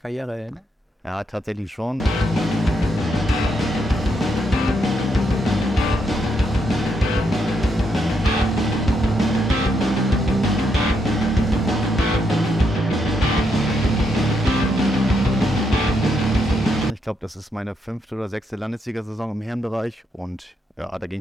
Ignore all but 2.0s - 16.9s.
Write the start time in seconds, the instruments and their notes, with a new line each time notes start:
2.05 picked electric bass A1, overdriven electric guitar A2 E3 A3, kick, open hi-hat
2.21 picked electric bass A1, overdriven electric guitar A2 E3, kick, open hi-hat
2.36 picked electric bass A1, overdriven electric guitar A2 E3, snare, open hi-hat
2.51 picked electric bass A1, overdriven electric guitar A2 E3, open hi-hat
2.66 picked electric bass A1, overdriven electric guitar A2 E3, kick, open hi-hat
2.82 picked electric bass A1, overdriven electric guitar A2 E3, kick, open hi-hat
2.98 picked electric bass E2, overdriven electric guitar A2 E3, snare
3.13 picked electric bass G1, overdriven electric guitar A2 E3, snare
3.28 picked electric bass D1, overdriven electric guitar D2 A2 D3, kick, open hi-hat, crash
3.43 overdriven electric guitar D2 A2, kick, open hi-hat
3.59 picked electric bass D1, overdriven electric guitar D2 A2, snare, open hi-hat
3.75 picked electric bass D1, overdriven electric guitar D2 A2, open hi-hat
3.90 picked electric bass D1, overdriven electric guitar D2 A2, kick, open hi-hat
4.05 picked electric bass D1, overdriven electric guitar D2 A2, kick, open hi-hat
4.21 picked electric bass D1, overdriven electric guitar D2 A2, snare, open hi-hat
4.37 picked electric bass B1, overdriven electric guitar D2 A2, open hi-hat
4.52 picked electric bass C2, overdriven electric guitar C3 G3 C4, kick, open hi-hat
4.68 picked electric bass C2, overdriven electric guitar C3 G3, kick, open hi-hat
4.83 picked electric bass C2, overdriven electric guitar C3 G3, snare, open hi-hat
4.98 picked electric bass C2, overdriven electric guitar C3 G3, open hi-hat
5.15 picked electric bass C2, overdriven electric guitar C3 G3, kick, open hi-hat
5.30 picked electric bass C2, overdriven electric guitar C3 G3, kick, open hi-hat
5.45 picked electric bass G1, overdriven electric guitar C3 G3, snare, open hi-hat
5.62 picked electric bass C2, overdriven electric guitar C3 G3, open hi-hat
5.77 picked electric bass D1, overdriven electric guitar D2 A2 D3, kick, open hi-hat
5.93 overdriven electric guitar D2 A2, kick, open hi-hat
6.08 picked electric bass D1, overdriven electric guitar D2 A2, snare, open hi-hat
6.23 picked electric bass D1, overdriven electric guitar D2 A2, open hi-hat
6.39 picked electric bass D1, overdriven electric guitar D2 A2, kick, open hi-hat
6.55 picked electric bass D1, overdriven electric guitar D2 A2, kick, open hi-hat
6.70 picked electric bass D1, overdriven electric guitar D2 A2, snare, open hi-hat
6.86 picked electric bass A1, overdriven electric guitar D2 A2, open hi-hat
7.01 picked electric bass A1, overdriven electric guitar A2 E3 A3, kick, open hi-hat
7.16 picked electric bass A1, overdriven electric guitar A2 E3, kick, open hi-hat
7.32 picked electric bass A1, overdriven electric guitar A2 E3, snare, open hi-hat
7.48 picked electric bass A1, overdriven electric guitar A2 E3, open hi-hat
7.63 picked electric bass A1, overdriven electric guitar A2 E3, kick, open hi-hat
7.79 picked electric bass A1, overdriven electric guitar A2 E3, kick, open hi-hat
7.94 picked electric bass E2, overdriven electric guitar A2 E3, snare, open hi-hat
8.09 picked electric bass G1, overdriven electric guitar A2 E3, open hi-hat
8.24 picked electric bass D1, overdriven electric guitar D2 A2 D3, kick, open hi-hat
8.41 overdriven electric guitar D2 A2, kick, open hi-hat
8.57 picked electric bass D1, overdriven electric guitar D2 A2, snare, open hi-hat
8.72 picked electric bass D1, overdriven electric guitar D2 A2, open hi-hat
8.88 picked electric bass D1, overdriven electric guitar D2 A2, kick, open hi-hat
9.03 picked electric bass D1, overdriven electric guitar D2 A2, kick, open hi-hat
9.19 picked electric bass D1, overdriven electric guitar D2 A2, snare, open hi-hat
9.35 picked electric bass A1, overdriven electric guitar D2 A2, open hi-hat
9.50 picked electric bass C2, overdriven electric guitar C3 G3 C4, kick, open hi-hat
9.65 picked electric bass C2, overdriven electric guitar C3 G3, kick, open hi-hat
9.81 picked electric bass C2, overdriven electric guitar C3 G3, snare, open hi-hat
9.96 picked electric bass C2, overdriven electric guitar C3 G3, open hi-hat
10.12 picked electric bass C2, overdriven electric guitar C3 G3, kick, open hi-hat
10.28 picked electric bass C2, overdriven electric guitar C3 G3, kick, open hi-hat
10.43 picked electric bass G1, overdriven electric guitar C3 G3, snare, open hi-hat
10.58 picked electric bass C#2, overdriven electric guitar C3 G3, open hi-hat
10.74 picked electric bass D1, overdriven electric guitar D2 A2 D3, kick, open hi-hat
10.90 overdriven electric guitar D2 A2, kick, open hi-hat
11.05 picked electric bass D1, overdriven electric guitar D2 A2, snare, open hi-hat
11.21 picked electric bass D1, overdriven electric guitar D2 A2, open hi-hat
11.37 picked electric bass D1, overdriven electric guitar D2 A2, kick, open hi-hat
11.52 picked electric bass D1, overdriven electric guitar D2 A2, kick, open hi-hat
11.67 picked electric bass D1, overdriven electric guitar D2 A2, snare, open hi-hat
11.83 picked electric bass A1, overdriven electric guitar D2 A2, open hi-hat
11.98 picked electric bass A1, overdriven electric guitar A2 E3 A3, kick, open hi-hat
12.14 picked electric bass A1, overdriven electric guitar A2 E3, kick, open hi-hat
12.30 picked electric bass A1, overdriven electric guitar A2 E3, snare, open hi-hat
12.44 picked electric bass A1, overdriven electric guitar A2 E3, open hi-hat
12.59 picked electric bass A1, overdriven electric guitar A2 E3, kick, snare
12.75 picked electric bass A1, overdriven electric guitar A2 E3
12.90 picked electric bass E2, overdriven electric guitar A2 E3, snare
13.06 picked electric bass G1, overdriven electric guitar A2 E3, snare
13.21 picked electric bass D1, overdriven electric guitar D2 A2 D3, kick, open hi-hat
13.37 overdriven electric guitar D2 A2, distorted electric guitar D3, kick, open hi-hat
13.52 picked electric bass D1, overdriven electric guitar D2 A2, distorted electric guitar D3, snare, open hi-hat
13.67 picked electric bass D1, overdriven electric guitar D2 A2, distorted electric guitar D3, open hi-hat
13.83 picked electric bass D1, overdriven electric guitar D2 A2, distorted electric guitar D3, kick, open hi-hat
14.00 picked electric bass D1, overdriven electric guitar D2 A2, distorted electric guitar D3, kick, open hi-hat
14.15 picked electric bass D1, overdriven electric guitar D2 A2, distorted electric guitar D3, snare, open hi-hat
14.30 picked electric bass A1, overdriven electric guitar D2 A2, distorted electric guitar D3, open hi-hat
14.46 picked electric bass C2, overdriven electric guitar C3 G3 C4, kick, open hi-hat
14.62 picked electric bass C2, overdriven electric guitar C3 G3, distorted electric guitar C4, kick, open hi-hat
14.79 picked electric bass C2, overdriven electric guitar C3 G3, distorted electric guitar C4, snare, open hi-hat
14.94 picked electric bass C2, overdriven electric guitar C3 G3, distorted electric guitar C4, open hi-hat
15.10 picked electric bass C2, overdriven electric guitar C3 G3, distorted electric guitar C4, kick, open hi-hat
15.25 picked electric bass C2, overdriven electric guitar C3 G3, distorted electric guitar C4, kick, open hi-hat
15.41 picked electric bass G1, overdriven electric guitar C3 G3, distorted electric guitar C4, snare, open hi-hat
15.55 picked electric bass C#2, overdriven electric guitar C3 G3, distorted electric guitar C4, open hi-hat
15.71 picked electric bass D1, overdriven electric guitar D2 A2 D3, kick, open hi-hat
15.87 overdriven electric guitar D2 A2, distorted electric guitar D3, kick, open hi-hat
16.03 picked electric bass D1, overdriven electric guitar D2 A2, distorted electric guitar D3, snare, open hi-hat
16.17 picked electric bass D1, overdriven electric guitar D2 A2, distorted electric guitar D3, open hi-hat
16.34 picked electric bass D1, overdriven electric guitar D2 A2, distorted electric guitar D3, kick, open hi-hat
16.49 picked electric bass D1, overdriven electric guitar D2 A2, distorted electric guitar D3, kick, open hi-hat
16.65 picked electric bass D1, overdriven electric guitar D2 A2, distorted electric guitar D3, snare, open hi-hat
16.80 picked electric bass B1, overdriven electric guitar D2 A2, distorted electric guitar D3, open hi-hat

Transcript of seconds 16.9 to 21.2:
Ich glaube, das ist meine fünfte oder sechste Landessiegersaison im Herrenbereich und ja, da ging